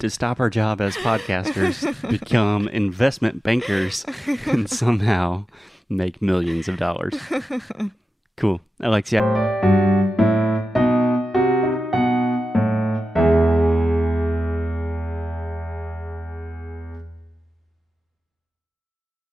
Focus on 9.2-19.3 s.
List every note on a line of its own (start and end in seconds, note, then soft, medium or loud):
9.20 9.42 A2 medium
9.20 9.61 G4 medium
9.20 9.35 C5 medium
9.35 10.73 D5 medium
9.62 9.98 G2 medium
9.62 9.98 F#4 medium
10.19 10.55 A2 medium
10.19 10.55 E4 medium
10.75 11.12 B2 medium
10.75 11.12 D#4 medium
10.75 11.90 D#5 medium
11.34 11.72 C3 medium
11.34 11.64 F#4 medium
11.63 13.13 D#4 medium
11.93 12.32 B2 medium
11.93 13.13 F#5 medium
12.55 12.94 A2 medium
13.15 16.91 E2 medium
13.15 16.94 E3 medium
13.15 16.95 G#3 medium
13.15 16.92 G#4 medium
13.15 16.91 E5 medium